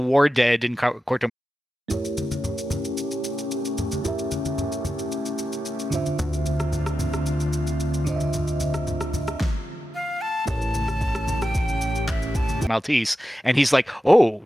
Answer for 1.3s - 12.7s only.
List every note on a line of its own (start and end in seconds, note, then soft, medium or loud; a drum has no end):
1.88 4.00 A3 medium
1.88 5.88 A3 medium
1.88 5.88 C#4 medium
1.88 4.00 E4 medium
1.88 5.88 G4 medium
1.88 4.01 G4 medium
1.88 4.02 A#4 medium
1.88 low conga medium
1.88 shaker medium
1.93 4.02 C#5 medium
2.05 shaker medium
2.17 high conga medium
2.17 shaker medium
2.31 high conga medium
2.31 shaker medium
2.44 low conga medium
2.44 shaker medium
2.58 shaker soft
2.70 high conga medium
2.70 low conga medium
2.70 shaker medium
2.85 shaker medium
2.98 shaker medium
3.11 shaker soft
3.24 shaker medium
3.38 shaker soft
3.51 shaker medium
3.65 shaker medium
3.78 low conga medium
3.78 shaker medium
3.92 high conga medium
3.92 shaker medium
4.03 5.87 A3 medium
4.03 5.88 E4 medium
4.03 5.89 G4 medium
4.03 5.89 A#4 medium
4.03 low conga medium
4.03 shaker medium
4.08 5.90 E5 medium
4.19 shaker medium
4.31 high conga medium
4.31 shaker medium
4.45 high conga medium
4.45 shaker medium
4.58 low conga medium
4.58 shaker medium
4.72 shaker soft
4.85 high conga medium
4.85 low conga medium
4.85 shaker medium
4.99 shaker medium
5.12 shaker medium
5.26 shaker soft
5.38 shaker medium
5.53 shaker medium
5.66 shaker medium
5.79 shaker medium
5.90 8.01 D3 medium
5.90 9.37 D3 medium
5.90 9.37 C4 medium
5.90 8.02 D4 medium
5.90 9.37 F4 medium
5.90 8.03 F4 medium
5.90 8.03 C5 medium
5.90 low conga medium
5.90 shaker medium
5.95 8.04 E5 medium
6.06 high conga medium
6.06 shaker medium
6.19 9.36 D2 medium
6.19 low conga medium
6.19 shaker medium
6.33 shaker medium
6.46 high conga medium
6.46 shaker medium
6.60 cross-stick medium
6.60 high conga medium
6.60 shaker medium
6.72 low conga medium
6.72 shaker medium
6.86 cross-stick medium
6.86 shaker soft
6.99 high conga medium
6.99 low conga medium
6.99 shaker medium
7.13 cross-stick medium
7.13 shaker medium
7.26 shaker medium
7.40 shaker medium
7.53 shaker medium
7.67 shaker medium
7.80 shaker medium
7.94 shaker medium
8.04 9.37 D3 medium
8.04 9.37 D4 medium
8.04 9.38 F4 medium
8.04 9.39 C5 medium
8.04 low conga medium
8.04 shaker medium
8.10 8.15 D#5 medium
8.16 9.43 E5 medium
8.20 high conga medium
8.20 shaker medium
8.33 low conga medium
8.33 shaker medium
8.47 shaker medium
8.60 high conga medium
8.60 shaker medium
8.74 cross-stick medium
8.74 high conga medium
8.74 shaker medium
8.87 low conga medium
8.87 shaker medium
9.01 cross-stick medium
9.01 shaker soft
9.13 high conga medium
9.13 low conga medium
9.13 shaker medium
9.28 cross-stick medium
9.28 shaker medium
9.40 kick loud
9.40 snare medium
9.95 10.23 F5 medium
10.21 10.47 A5 loud
10.45 12.67 A1 medium
10.45 12.57 A3 medium
10.45 12.67 A3 medium
10.45 12.67 C#4 medium
10.45 12.57 E4 medium
10.45 12.67 G4 medium
10.45 12.58 G4 medium
10.45 12.59 A#4 medium
10.45 11.44 A5 loud
10.45 kick loud
10.45 low conga medium
10.45 shaker medium
10.51 12.59 C#5 medium
10.62 shaker medium
10.74 high conga medium
10.74 shaker medium
10.88 cross-stick medium
10.88 high conga medium
10.88 shaker medium
11.01 kick loud
11.01 low conga medium
11.01 shaker medium
11.15 cross-stick loud
11.15 shaker medium
11.27 high conga medium
11.27 low conga medium
11.27 shaker loud
11.42 12.08 G5 loud
11.42 cross-stick medium
11.42 shaker medium
11.55 kick loud
11.55 shaker medium
11.68 high conga soft
11.68 shaker medium
11.81 shaker medium
11.95 shaker soft
12.08 12.37 E5 medium
12.08 kick medium
12.08 clap medium
12.08 shaker medium
12.22 shaker medium
12.35 12.62 A5 loud
12.35 kick medium
12.35 low conga medium
12.35 shaker medium
12.49 high conga medium
12.49 shaker medium
12.60 12.67 A3 medium
12.60 12.67 E4 medium
12.60 12.67 G4 medium
12.60 12.67 A#4 medium
12.60 12.67 G5 loud
12.60 kick loud
12.60 low conga medium
12.60 shaker medium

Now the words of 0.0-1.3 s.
war dead in Cor- Corto